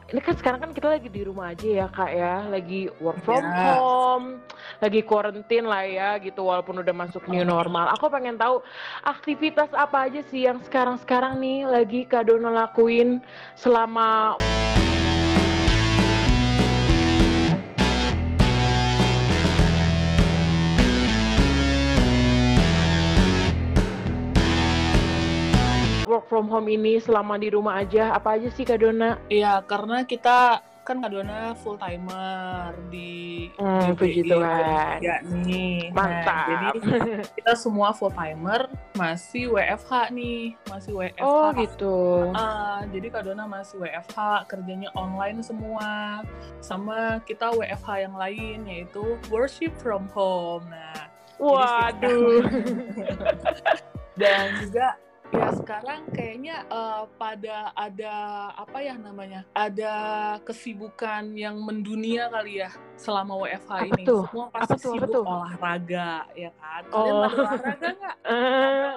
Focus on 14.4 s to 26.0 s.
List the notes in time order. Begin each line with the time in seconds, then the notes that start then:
Already playing: A1 A2 A3
14.75 E1 E2 E3, kick, snare, crash
15.35 snare, crash
15.67 A1 A2 A3, kick
15.97 snare, crash
16.27 B1 B2 B3, kick
16.58 snare, crash
16.87 E1 E2 E3, kick
17.19 kick, snare, crash
17.48 muted distorted electric guitar stroke, muted fingered electric bass stroke
17.78 B1 B2 B3, snare, crash
18.11 E1 E2
18.39 B1 B2 B3, kick, snare, crash
18.98 snare, crash
19.28 E1 E2 E3, snare
19.44 snare
19.58 E1 E2 E3, kick, snare, crash
20.18 kick, snare, crash
20.77 B1 B2 B3, kick, snare, crash
21.07 A1 A2 A3
21.37 C#2 C#3 C#4, kick, snare, crash
21.96 B1 B2 B3, kick, snare, crash
22.56 E1 E2 E3, kick, snare, crash
23.16 F#1 F#2 F#3, kick, snare, crash
23.45 E1 E2
23.76 kick, snare, crash
24.05 E1 E2
24.35 E1 E2 E3, kick, snare, crash
24.93 kick, snare, crash
25.53 B1 B2 B3, kick, snare, crash
25.83 A1 A2 A3